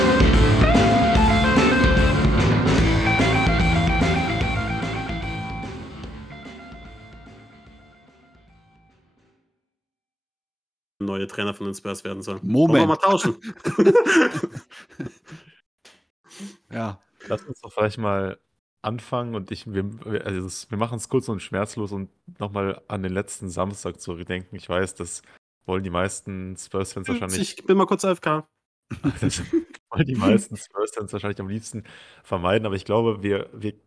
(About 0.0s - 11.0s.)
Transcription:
Already playing: D2 D3 F#3 B3 D4 F4 C5
0.20 D2 D3 A3, kick, snare
0.33 A2 D3 A3, kick, open hi-hat
0.61 F5, kick
0.74 A2 D3 B3, snare, open hi-hat
0.89 snare
1.02 D2 D3 A3
1.15 D2 D3 A3 A5, kick, open hi-hat
1.30 F5
1.42 D2 C5
1.54 D2 D3 B3 A4, snare, open hi-hat
1.71 C5
1.84 D2 D3 A3, kick
1.97 D2 D3 A3, kick, open hi-hat
2.24 D2, kick
2.37 A1 D3 B3, snare
2.52 mid tom
2.65 G#1 D3 A3, snare
2.73 snare
2.77 A1 A2 E3 A#3 D4 G#4 C#5, kick, open hi-hat, crash
2.92 A3 C#4 G4 C5
3.05 A1 G5
3.18 A1 A2 F#3 F5, snare, open hi-hat
3.35 G5
3.46 A1 A2 E3 F5, kick
3.60 E2 A2 E3 G5, kick, open hi-hat
3.76 F5
3.87 G5, kick
4.00 E2 A2 F#3 F5, snare, open hi-hat
4.16 G5
4.28 A1 A2 E3 F5
4.40 A1 A2 E3 G5, kick, open hi-hat
4.57 F5
4.69 A1 G5
4.81 A1 A2 F#3 F5, snare, open hi-hat
4.96 G5
5.09 A1 A2 E3 F5, kick
5.22 A1 A2 E3 G5, kick, open hi-hat
5.50 A1, kick
5.63 E1 A2 F#3, snare, open hi-hat
5.90 C#2 A2 E3
6.03 D2 D3 F#3 A3 D4 F4 C5, kick, open hi-hat
6.31 D2 F5
6.44 D2 D3 B3 F5, snare, open hi-hat
6.59 F5
6.72 D2 D3 A3 F5, kick
6.85 A2 D3 A3 F5, kick, open hi-hat
7.00 F5
7.13 F5, kick
7.25 A2 D3 B3 F5, snare, open hi-hat
7.40 F5
7.53 D2 D3 A3 F5
7.66 D2 D3 A3 F5, kick, open hi-hat
7.81 F5
7.95 D2 F5
8.07 D2 D3 B3 F5, snare, open hi-hat
8.23 F5
8.35 G#1 D3 A3 F5, kick
8.47 A1 A2 E3 A3 C#4 G4 C5 G5, kick, open hi-hat
8.76 A1, kick
8.89 E1 A2 F#3, snare
9.17 A1 A2 E3, snare
9.24 snare

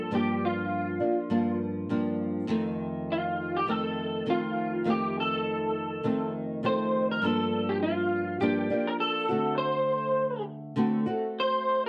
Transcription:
Already playing: F3 A#3 D4 A4
0.11 G2 F3 A#3 D4 G4
0.45 F4
1.00 F3 A#3 D4
1.30 G2 F3 A#3 D4
1.89 G2 F3 A#3 D4
2.47 F2 D#3 A3 C4
3.12 F4
3.57 G4
3.67 F2 D#3 A3 C4 A4
4.26 F2 D#3 A3 C4
4.30 F4
4.84 F2 D#3 A3 C4
4.90 G4
5.20 A4
6.03 F2 D#3 A3 C4
6.63 F2 D#3 A3 C4 C5
7.11 A#4
7.22 G2 F3 A#3 D4 A4
7.69 G4
7.83 F4
8.40 G2 F3 A#3 D4 G4
8.70 F3 A#3 D4
8.87 A#4
9.00 A4
9.29 D3 A3 C4 F#4
9.58 C5
10.76 D3 A3 C4 F#4
11.06 A3 C4 F#4
11.40 C5

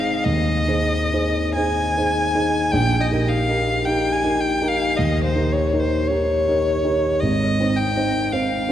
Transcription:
Already playing: D#4 G#4 C5 F5
0.24 D#2 D#5
0.67 D#4 G#4 C5
1.13 D#4 G#4 C5
1.55 D#4 G#4 C5 G#5
1.97 D#4 G#4 C5
2.35 D#4 G#4 C5
2.72 A#1 G5
3.01 D#5
3.11 D#4 G4 A#4
3.28 F5
3.49 D#4 G4 A#4
3.85 D#4 G4 A#4 G5
4.12 G#5
4.24 D#4 G4 A#4
4.41 G5
4.61 D#4 G4 A#4
4.68 F5
4.97 D#2 D#5
5.24 C5
5.35 D#4 G4 A#4
5.52 C#5
5.73 D#4 G4 A#4
5.80 C5
6.08 D#4 G4 A#4 C#5
6.48 D#4 G4 A#4
6.84 D#4 G4 A#4
7.20 G#1 D#5
7.60 C4 D#4 C5
7.77 G5
7.96 C4 D#4 C5
8.32 C4 D#4 C5 F5
8.69 C4

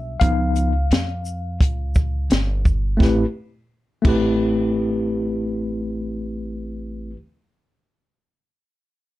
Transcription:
Already playing: B1 F#3 G3 D4 E5
0.20 C#2 F3 B3 D#4 F5, kick, closed hi-hat
0.56 closed hi-hat, shaker
0.91 F2, snare, closed hi-hat
1.25 shaker
1.61 C#2, kick, closed hi-hat
1.95 kick, shaker
2.30 G1, snare, closed hi-hat
2.65 kick, shaker
2.97 A1 A3 C4 E4, kick
3.02 G4 B4, snare
4.02 A1 A3 C4 E4, kick, crash
4.07 G4 B4

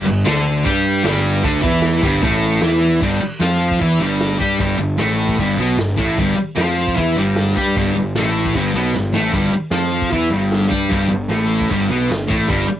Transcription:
0.06 G1 G2
0.25 D2 D3 D4, snare, open hi-hat
0.64 G2 G3 G4, kick, open hi-hat
1.04 G1 G2 G3, snare, open hi-hat
1.43 D2 D3 D4, kick, open hi-hat
1.62 E2 E3 E4, kick
1.82 snare, open hi-hat
2.02 G1 G2 G3, kick
2.22 A1 A2 A3, kick, open hi-hat
2.62 E2 E3 E4, snare, open hi-hat
3.01 G1 G2 G3, kick, crash
3.21 muted distorted electric guitar stroke, muted picked electric bass stroke
3.40 F2 F3 F4, snare, open hi-hat
3.71 kick
3.81 E2 E3 E4, kick, open hi-hat
4.00 G1 G2 G3
4.21 snare, open hi-hat
4.39 G2 G3 G4, kick
4.59 G1 G2 G3, kick, open hi-hat
4.78 G1 G2
4.98 A1 A2 A3, snare, open hi-hat
5.29 kick
5.38 G1 G2 G3, kick, open hi-hat
5.57 B1 B2 B3
5.77 G1 G2, snare, open hi-hat
5.97 A1 A2 A3, kick
6.16 G1 G2 G3, kick, open hi-hat
6.36 muted distorted electric guitar stroke, muted picked electric bass stroke
6.56 F2 F3 F4, snare, open hi-hat
6.88 kick
6.96 E2 E3 E4, kick, open hi-hat
7.17 G1 G2 G3
7.36 snare, open hi-hat
7.56 G2 G3 G4, kick
7.76 G1 G2 G3, kick, open hi-hat
7.95 G1 G2
8.15 A1 A2 A3, snare, open hi-hat
8.45 kick
8.54 G1 G2 G3, kick, open hi-hat
8.74 B1 B2 B3
8.94 G1 G2, snare
9.13 A1 A2 A3, snare
9.32 G1 G2 G3, kick, open hi-hat
9.52 muted picked electric bass stroke, muted distorted electric guitar stroke
9.71 F2 F3 F4, snare, open hi-hat
10.02 kick
10.11 E2 E3 E4, kick, open hi-hat
10.30 G1 G2 G3
10.52 snare, open hi-hat
10.69 G2 G3 G4, kick
10.90 G1 G2 G3, kick, open hi-hat
11.09 G1 G2
11.29 A1 A2 A3, snare, open hi-hat
11.61 kick
11.69 G1 G2 G3, kick, open hi-hat
11.89 B1 B2 B3
12.08 G1 G2, snare, open hi-hat
12.28 A1 A2 A3, kick
12.47 G1 G2 G3, kick, open hi-hat
12.69 muted distorted electric guitar stroke, muted picked electric bass stroke

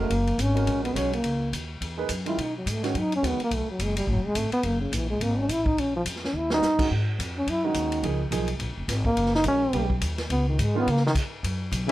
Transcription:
0.01 A#3
0.10 F#1, kick, ride
0.27 ride
0.38 G#1, kick, hi-hat pedal, ride
0.42 C#4
0.55 G#3 C#4 F#4 A#4, ride
0.66 A#1, kick, ride
0.85 B3, ride
0.95 B1 G#3 C#4 F#4 C#5, kick, hi-hat pedal, ride
1.13 A#3, ride
1.23 C#2, kick, ride
1.52 D#2, kick, hi-hat pedal, ride
1.81 E2, kick, ride
1.97 A#3 D#4 G#4 B4
2.09 F#2, kick, hi-hat pedal, ride
2.25 D#3 G#3 C#4 E4 F4, ride
2.38 B2 D#4, kick, ride
2.58 F#3
2.66 G#2, kick, hi-hat pedal, ride
2.71 A3
2.83 D#3 G#3 C#4 F#4, snare, ride
2.94 F#2, kick, ride
2.99 D#4
3.12 C#4, ride
3.22 D#2 D#3 G#3 C#4 F#4, kick, hi-hat pedal, ride
3.28 B3
3.39 muted upright bass stroke, ride
3.44 A#3
3.51 B1, kick, ride
3.55 A3
3.68 F#3, muted upright bass stroke
3.79 F#1 G#3, kick, hi-hat pedal, ride
3.97 G3, ride
4.07 A1 F#3, kick
4.14 F#1
4.26 D1 G#3
4.35 G#1 A3, kick, hi-hat pedal, ride
4.50 B3, muted upright bass stroke, ride
4.63 F#1 A#3, kick, ride
4.81 C#3
4.92 A#1 E3, kick, hi-hat pedal, ride
5.10 G#3
5.21 G#1 A#3, kick, ride
5.39 C#4
5.49 A1 E4, kick, hi-hat pedal, ride
5.66 D#4, kick
5.77 A#1 C#4, kick, ride
5.96 F3
6.05 F2, kick, hi-hat pedal, ride
6.16 snare
6.24 C#4, snare
6.33 D#2
6.37 E4
6.50 G3 B3 C#4 D#4 F#4, snare
6.61 G2, snare, hi-hat pedal
6.78 D#3 G#3 C#4 F#4, kick, crash
6.91 G#2, kick
7.19 F2, kick, hi-hat pedal, ride
7.38 C#4
7.47 F#2 E4, kick, ride
7.64 D#3 G#3 C#4 D#4 F#4
7.74 D#2, kick, hi-hat pedal, ride
7.92 ride
8.03 C#2 F3 A#3 D#4 G#4, kick, ride
8.31 B1 F3 A#3 D#4 G#4, kick, hi-hat pedal, ride
8.48 ride
8.59 A#1, kick, ride
8.69 G#1
8.77 F1
8.88 G#1, kick, snare, hi-hat pedal, ride
9.05 A#3, kick
9.16 F#1, kick, ride
9.26 snare
9.35 D#4, snare
9.44 A#1 G#3 C#4 F#4 A#4, kick, hi-hat pedal, ride
9.48 C#4
9.72 B1 G3 B3 C#4 G4, kick, ride
9.90 kick
10.01 D#2, kick, hi-hat pedal, ride
10.18 snare, ride
10.30 C#2 B3, kick, ride
10.49 D#3
10.58 G#2 G#3, kick, hi-hat pedal, ride
10.75 D#3 G#3 B3 C#4 F4
10.87 C#3 A#3, kick, ride
10.97 snare
11.06 D#3, snare
11.15 kick, hi-hat pedal, crash, ride
11.43 F#2, kick, ride
11.71 B1, kick, hi-hat pedal, ride
11.88 C#3 E3

